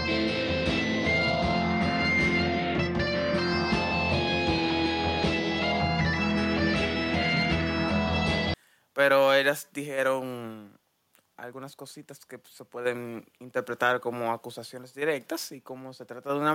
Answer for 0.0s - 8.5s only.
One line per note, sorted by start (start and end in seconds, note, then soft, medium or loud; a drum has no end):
0.00 1.38 E3 medium
0.00 4.42 A4 medium
0.00 0.70 C5 medium
0.00 4.41 C5 medium
0.00 4.41 C6 medium
0.08 0.28 A3 soft
0.08 0.28 C4 medium
0.08 0.29 E4 medium
0.28 0.45 A1 medium
0.28 0.65 E3 medium
0.28 0.65 A3 medium
0.28 0.66 C4 medium
0.28 0.66 E4 medium
0.28 tambourine medium
0.47 floor tom medium
0.65 1.31 A1 medium
0.65 1.23 A2 medium
0.65 1.02 E3 medium
0.65 0.86 A3 medium
0.65 0.85 C4 medium
0.65 0.83 E4 medium
0.65 kick medium
0.65 snare medium
0.65 tambourine medium
0.69 1.06 E5 medium
0.84 1.03 A3 soft
0.84 1.04 C4 medium
0.84 1.05 E4 medium
1.03 1.40 E3 medium
1.03 1.23 A3 medium
1.03 1.23 C4 medium
1.03 1.21 E4 medium
1.03 1.82 F5 medium
1.03 floor tom medium
1.03 tambourine medium
1.23 1.41 A3 medium
1.23 1.40 C4 medium
1.23 1.40 E4 medium
1.23 mid tom medium
1.41 2.72 F1 medium
1.41 1.78 F3 medium
1.41 1.80 A3 medium
1.41 1.80 C4 medium
1.41 4.43 F4 medium
1.41 1.81 F4 medium
1.41 kick loud
1.41 floor tom medium
1.41 tambourine medium
1.80 2.16 F3 medium
1.80 2.18 A3 medium
1.80 2.18 C4 medium
1.80 2.19 F4 medium
1.80 2.79 F5 medium
1.80 floor tom medium
1.80 tambourine medium
1.99 floor tom medium
2.18 2.55 F3 medium
2.18 2.38 A3 medium
2.18 2.37 C4 medium
2.18 2.36 F4 medium
2.18 kick medium
2.18 snare medium
2.18 floor tom medium
2.18 tambourine medium
2.37 2.56 A3 soft
2.37 2.57 C4 medium
2.37 2.58 F4 medium
2.37 floor tom medium
2.56 3.13 F3 medium
2.56 2.75 A3 medium
2.56 2.75 C4 medium
2.56 2.74 F4 medium
2.75 muted overdriven electric guitar stroke soft
2.75 floor tom medium
2.75 mid tom medium
2.79 2.84 E5 medium
2.95 kick loud
2.95 floor tom medium
2.95 mid tom medium
3.00 3.36 D5 medium
3.13 3.32 A3 soft
3.13 3.32 C4 medium
3.13 3.33 F4 medium
3.31 3.49 F1 medium
3.31 3.69 F3 medium
3.31 3.70 A3 medium
3.31 3.71 C4 medium
3.31 3.71 F4 medium
3.31 tambourine medium
3.38 3.74 C5 medium
3.52 floor tom medium
3.70 4.35 F1 medium
3.70 4.08 F3 medium
3.70 3.91 A3 medium
3.70 3.90 C4 medium
3.70 3.89 F4 medium
3.70 4.11 A5 medium
3.70 kick medium
3.70 snare medium
3.70 tambourine medium
3.90 4.09 A3 soft
3.90 4.09 C4 medium
3.90 4.10 F4 medium
3.90 floor tom medium
4.09 4.44 F3 medium
4.09 4.29 A3 medium
4.09 4.28 C4 medium
4.09 4.27 F4 medium
4.09 floor tom medium
4.09 mid tom medium
4.09 tambourine medium
4.13 4.69 G#5 loud
4.28 4.46 A3 soft
4.28 4.45 C4 medium
4.28 4.45 F4 medium
4.47 5.76 E1 medium
4.47 4.84 E3 medium
4.47 8.54 E3 medium
4.47 4.85 G#3 medium
4.47 4.85 B3 medium
4.47 4.87 E4 medium
4.47 8.54 G#4 medium
4.47 8.54 B4 soft
4.47 8.54 G#5 medium
4.47 kick loud
4.47 floor tom medium
4.47 tambourine medium
4.70 5.26 G#5 medium
4.85 5.22 E3 medium
4.85 5.23 G#3 medium
4.85 5.24 B3 medium
4.85 5.24 E4 medium
4.85 tambourine medium
5.03 floor tom medium
5.22 5.60 E3 medium
5.22 5.44 G#3 medium
5.22 5.43 B3 medium
5.22 5.41 E4 medium
5.22 5.62 E5 medium
5.22 kick medium
5.22 snare medium
5.22 floor tom medium
5.22 tambourine medium
5.42 5.61 G#3 soft
5.42 5.61 B3 medium
5.42 5.62 E4 medium
5.60 6.36 E3 medium
5.60 5.80 G#3 medium
5.60 5.79 B3 medium
5.60 5.79 E4 medium
5.60 6.00 F5 medium
5.80 muted overdriven electric guitar stroke soft
5.80 floor tom medium
5.80 mid tom medium
5.99 6.05 E5 medium
5.99 kick medium
5.99 floor tom medium
5.99 mid tom medium
6.06 6.12 D5 medium
6.14 6.38 E4 medium
6.14 6.57 E5 medium
6.18 6.35 G#3 soft
6.18 6.36 B3 medium
6.36 6.52 E1 medium
6.36 6.73 E3 medium
6.36 6.73 G#3 medium
6.36 6.74 B3 medium
6.36 6.75 E4 medium
6.36 tambourine medium
6.57 6.74 D5 medium
6.57 floor tom medium
6.73 7.39 E1 medium
6.73 7.11 E3 medium
6.73 6.94 G#3 medium
6.73 6.93 B3 medium
6.73 6.93 E4 medium
6.73 7.13 E5 medium
6.73 kick medium
6.73 snare medium
6.73 tambourine medium
6.93 7.11 G#3 soft
6.93 7.12 B3 medium
6.93 7.13 E4 medium
7.12 7.49 E3 medium
7.12 7.32 G#3 medium
7.12 7.31 B3 medium
7.12 7.30 E4 medium
7.12 7.52 F5 medium
7.12 floor tom medium
7.12 tambourine medium
7.30 7.49 G#3 soft
7.30 7.50 B3 medium
7.30 7.51 E4 medium
7.30 mid tom medium
7.49 8.54 E1 medium
7.49 7.87 E3 medium
7.49 7.87 G#3 medium
7.49 7.88 B3 medium
7.49 7.89 E4 medium
7.49 7.89 E5 medium
7.49 kick loud
7.49 floor tom medium
7.49 tambourine medium
7.88 8.25 E3 medium
7.88 8.25 G#3 medium
7.88 8.26 B3 medium
7.88 8.27 E4 medium
7.88 8.54 E5 medium
7.88 floor tom medium
7.88 tambourine medium
8.08 floor tom medium
8.25 8.54 E3 medium
8.25 8.46 G#3 medium
8.25 8.45 B3 medium
8.25 8.44 E4 medium
8.25 kick loud
8.25 snare medium
8.25 floor tom medium
8.25 tambourine medium
8.45 8.54 G#3 soft
8.45 8.54 B3 medium
8.45 8.54 E4 medium
8.45 floor tom medium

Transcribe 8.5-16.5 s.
Pero ellas dijeron algunas cositas que se pueden interpretar como acusaciones directas y como se trata de una